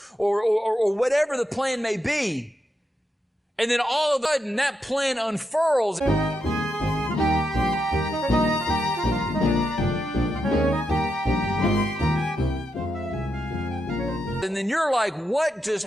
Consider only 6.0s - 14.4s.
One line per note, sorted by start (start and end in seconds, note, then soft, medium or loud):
6.06 6.22 G#1 medium
6.06 6.23 G#1 medium
6.06 6.22 G#2 medium
6.06 6.22 D#3 medium
6.06 6.23 G#3 medium
6.06 6.23 C4 medium
6.06 6.33 D#4 medium
6.06 6.23 G4 medium
6.06 6.33 D#5 medium
6.06 6.43 G5 medium
6.36 6.40 G4 medium
6.36 6.40 G5 medium
6.43 6.59 D#1 medium
6.43 6.59 D#2 medium
6.43 6.59 D#3 soft
6.43 6.59 G#3 soft
6.43 6.59 C4 soft
6.43 6.60 C4 soft
6.43 6.59 G4 soft
6.43 6.60 G4 soft
6.43 6.70 G#4 medium
6.43 6.72 G#5 medium
6.43 7.13 C6 medium
6.72 7.06 G#4 medium
6.72 7.07 G#5 medium
6.80 6.96 G#1 medium
6.80 6.96 G#1 soft
6.80 6.96 G#2 soft
6.80 6.96 D#3 soft
6.80 6.96 G#3 soft
6.80 6.96 C4 soft
6.80 6.96 G4 soft
6.80 6.96 G4 medium
6.99 7.16 C#2 medium
7.04 7.08 C2 soft
7.08 7.13 C#2 medium
7.08 7.13 F4 medium
7.08 7.14 F5 medium
7.13 7.18 D2 medium
7.13 7.33 D#2 medium
7.17 7.33 D#2 medium
7.17 7.33 D#3 medium
7.17 7.33 G3 medium
7.17 7.33 A#3 medium
7.17 7.33 D#4 medium
7.17 7.33 G4 medium
7.17 8.08 G4 medium
7.17 8.08 G5 loud
7.17 7.52 A#5 medium
7.54 7.70 A#1 medium
7.54 7.70 A#2 soft
7.54 7.70 D#3 soft
7.54 7.70 G3 soft
7.54 7.70 A#3 soft
7.54 7.70 D#4 soft
7.54 7.70 G4 soft
7.54 7.70 G4 medium
7.54 7.75 C6 medium
7.73 9.41 A#5 loud
7.91 8.08 D#2 medium
7.91 8.08 D#3 soft
7.91 8.08 G3 soft
7.91 8.07 A#3 soft
7.91 8.08 A#3 soft
7.91 8.08 D#4 soft
7.91 8.08 G4 soft
8.12 8.20 D#4 medium
8.12 8.21 D#5 medium
8.22 8.26 C#4 medium
8.22 8.26 C#5 medium
8.29 8.45 A#1 medium
8.29 8.45 A#2 medium
8.29 8.45 D#3 medium
8.29 8.45 G3 medium
8.29 8.45 A#3 medium
8.29 8.45 D#4 medium
8.29 8.57 D#4 medium
8.29 8.45 G4 medium
8.33 8.60 D#5 medium
8.60 8.68 F4 soft
8.60 8.68 F5 medium
8.66 8.83 D#2 medium
8.66 8.83 D#3 soft
8.66 8.82 G3 soft
8.66 8.83 A#3 soft
8.66 8.83 D#4 soft
8.66 8.83 G4 medium
8.66 8.83 G4 soft
8.66 8.94 G4 medium
8.66 8.97 G5 medium
8.97 9.03 F4 medium
8.97 9.03 F5 medium
9.03 9.20 A#1 soft
9.03 9.20 A#1 medium
9.03 9.20 A#2 soft
9.03 9.20 D#3 soft
9.03 9.20 G3 soft
9.03 9.20 A#3 soft
9.03 9.20 D#4 soft
9.03 9.20 G4 medium
9.03 9.20 G4 soft
9.03 9.10 G5 medium
9.11 9.32 F4 medium
9.11 9.32 F5 medium
9.23 9.41 G#1 medium
9.28 9.32 G1 soft
9.28 9.36 G#1 medium
9.34 9.41 A1 medium
9.34 9.42 D#4 medium
9.34 9.42 D#5 medium
9.41 9.57 A#1 medium
9.41 9.56 A#2 medium
9.41 9.56 D3 medium
9.41 9.57 G#3 medium
9.41 9.57 A#3 medium
9.41 9.57 D4 medium
9.41 10.30 D4 medium
9.41 9.57 F4 medium
9.41 9.57 G#4 medium
9.41 10.37 D5 medium
9.41 9.80 A#5 medium
9.77 9.93 F1 medium
9.77 9.94 F1 medium
9.77 9.93 F2 medium
9.77 9.93 D3 soft
9.77 9.93 G#3 soft
9.77 9.93 A#3 soft
9.77 9.94 D4 soft
9.77 9.93 F4 soft
9.77 9.94 G#4 soft
9.77 10.45 G5 medium
10.14 10.30 A#1 medium
10.14 10.30 A#2 medium
10.14 10.30 D3 soft
10.14 10.30 G#3 soft
10.14 10.30 A#3 soft
10.14 10.30 D4 soft
10.14 10.30 F4 soft
10.14 10.30 G#4 soft
10.34 10.52 C#2 medium
10.34 10.39 F4 medium
10.34 10.39 F5 medium
10.38 10.42 C2 soft
10.43 10.47 C#2 medium
10.43 10.69 C#4 medium
10.43 10.72 C#5 medium
10.43 10.54 G5 medium
10.47 10.52 D2 medium
10.51 10.67 D#2 loud
10.51 10.67 D#2 medium
10.51 10.67 D#3 medium
10.51 10.67 G#3 medium
10.51 10.67 C4 medium
10.51 10.67 D#4 medium
10.51 10.67 G#4 medium
10.51 10.68 G#4 medium
10.51 10.91 G#5 medium
10.72 10.80 D#4 medium
10.72 10.80 D#5 medium
10.88 11.04 D#2 medium
10.88 11.04 D#3 medium
10.88 11.04 G3 soft
10.88 11.04 A#3 soft
10.88 11.04 D#4 soft
10.88 11.04 G4 medium
10.88 12.34 G4 medium
10.88 12.35 G5 medium
10.88 11.25 A#5 medium
11.25 11.41 A#1 medium
11.25 11.42 A#1 medium
11.25 11.42 A#2 medium
11.25 11.42 D#3 soft
11.25 11.42 G3 soft
11.25 11.41 A#3 soft
11.25 11.42 A#3 soft
11.25 11.41 D#4 soft
11.25 11.41 G4 medium
11.25 11.42 G4 soft
11.25 11.60 A#5 medium
11.44 11.62 F#1 medium
11.49 11.54 F1 soft
11.54 11.58 F#1 medium
11.54 11.63 G1 medium
11.62 11.78 G#1 medium
11.62 11.79 G#1 medium
11.62 11.79 G#2 medium
11.62 11.78 D#3 medium
11.62 11.78 G#3 medium
11.62 11.78 C4 medium
11.62 11.79 C4 medium
11.62 11.78 F4 medium
11.62 11.79 F4 medium
11.62 11.97 C6 loud
11.99 12.16 D#1 medium
11.99 12.16 D#2 medium
11.99 12.16 D#3 soft
11.99 12.16 G#3 soft
11.99 12.16 C4 soft
11.99 12.16 F4 soft
11.99 12.16 F4 medium
11.99 12.17 A#5 medium
12.19 12.36 G#5 medium
12.37 12.54 C2 medium
12.37 12.53 C3 medium
12.37 12.53 E3 soft
12.37 12.53 A#3 medium
12.37 12.54 A#3 soft
12.37 12.54 C4 soft
12.37 12.54 E4 medium
12.37 12.54 G4 medium
12.37 12.73 G5 medium
12.75 13.11 F2 soft
12.75 13.12 F2 soft
12.75 13.10 F3 soft
12.75 13.11 G#3 soft
12.75 13.12 C4 soft
12.75 13.13 G#4 soft
12.75 12.84 C5 medium
12.75 13.15 F5 medium
12.94 13.30 E5 medium
13.11 13.49 C2 soft
13.11 13.49 C3 soft
13.11 13.47 F3 soft
13.11 13.49 G#3 soft
13.11 13.49 C4 soft
13.11 13.50 G#4 soft
13.11 13.91 G#5 medium
13.33 13.68 F5 medium
13.50 13.87 F2 soft
13.50 13.87 F3 soft
13.50 13.87 G#3 soft
13.50 13.87 C4 soft
13.50 13.88 G#4 soft
13.70 13.79 G5 medium
13.87 14.24 A#1 medium
13.87 14.25 A#1 soft
13.87 14.25 A#2 soft
13.87 14.23 C#3 soft
13.87 14.24 F3 soft
13.87 14.25 A#3 soft
13.87 14.26 F4 soft
13.87 13.99 F5 medium
13.87 14.42 A#5 medium
13.99 14.08 C#5 medium
14.08 14.16 C5 medium
14.24 14.42 F1 soft
14.24 14.42 F2 soft
14.24 14.42 C#3 soft
14.24 14.42 F3 soft
14.24 14.42 A#3 soft
14.24 14.42 F4 soft
14.24 14.42 A#4 medium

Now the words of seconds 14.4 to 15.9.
and then you're like, what just